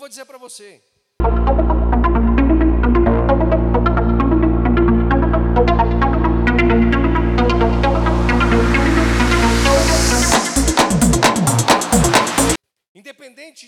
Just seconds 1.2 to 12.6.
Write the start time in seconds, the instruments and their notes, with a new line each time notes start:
Already playing: analog synth bass A#1
1.24 synth arpeggio sound A#3
1.47 synth arpeggio sound C#4
1.59 synth arpeggio sound E4
1.70 synth arpeggio sound E4
1.92 synth arpeggio sound B3
2.04 synth arpeggio sound F4
2.15 synth arpeggio sound A#3
2.38 synth arpeggio sound C#4
2.49 synth arpeggio sound E4
2.61 synth arpeggio sound E4
2.83 synth arpeggio sound B3
2.95 synth arpeggio sound F4
3.06 analog synth bass A#1, synth arpeggio sound A#3
3.29 synth arpeggio sound C#4
3.40 synth arpeggio sound E4
3.52 synth arpeggio sound E4
3.74 synth arpeggio sound B3
3.86 synth arpeggio sound F4
3.97 synth arpeggio sound A#3
4.20 synth arpeggio sound C#4
4.31 synth arpeggio sound E4
4.43 synth arpeggio sound E4
4.65 synth arpeggio sound B3
4.77 synth arpeggio sound F4
4.88 synth arpeggio sound A#3
5.11 synth arpeggio sound C#4
5.22 synth arpeggio sound E4
5.33 synth arpeggio sound E4
5.56 synth arpeggio sound B3
5.68 synth arpeggio sound F4
5.79 synth arpeggio sound A#3
6.02 synth arpeggio sound C#4
6.13 synth arpeggio sound E4
6.24 synth arpeggio sound E4
6.47 synth arpeggio sound B3
6.59 synth arpeggio sound F4
6.70 synth arpeggio sound A#3, riser
6.92 synth arpeggio sound C#4
7.04 synth arpeggio sound E4
7.15 synth arpeggio sound E4
7.38 synth arpeggio sound B3
7.49 synth arpeggio sound F4
7.61 synth arpeggio sound A#3
7.83 synth arpeggio sound C#4
7.95 synth arpeggio sound E4
8.06 synth arpeggio sound E4
8.29 synth arpeggio sound B3
8.40 synth arpeggio sound F4
8.52 synth arpeggio sound A#3
8.74 synth arpeggio sound C#4
8.86 synth arpeggio sound E4
8.97 synth arpeggio sound E4
9.20 synth arpeggio sound B3
9.31 synth arpeggio sound F4
9.42 synth arpeggio sound A#3
9.65 synth arpeggio sound C#4
9.77 synth arpeggio sound E4
9.88 synth arpeggio sound E4
10.11 synth arpeggio sound B3
10.22 synth arpeggio sound F4
10.33 synth arpeggio sound A#3, kick, clap, closed hi-hat, riser
10.45 closed hi-hat
10.56 analog synth bass A#1, synth arpeggio sound C#4, open hi-hat
10.68 synth arpeggio sound E4, closed hi-hat
10.79 synth arpeggio sound E4, kick, clap, closed hi-hat
10.90 analog synth bass A#1, closed hi-hat, mid tom
11.01 analog synth bass A#1, synth arpeggio sound B3, mid tom, open hi-hat
11.13 synth arpeggio sound F4, closed hi-hat
11.24 synth arpeggio sound A#3, kick, clap, closed hi-hat
11.36 closed hi-hat, mid tom
11.47 analog synth bass A#2, synth arpeggio sound C#4, open hi-hat
11.59 synth arpeggio sound E4, closed hi-hat
11.70 synth arpeggio sound E4, kick, clap, closed hi-hat
11.81 closed hi-hat
11.92 analog synth bass A#1, synth arpeggio sound B3, mid tom, open hi-hat
12.04 synth arpeggio sound F4, closed hi-hat
12.15 synth arpeggio sound A#3, kick, clap, closed hi-hat
12.27 closed hi-hat
12.38 analog synth bass A#1, synth arpeggio sound C#4, kick, open hi-hat
12.49 synth arpeggio sound E4, closed hi-hat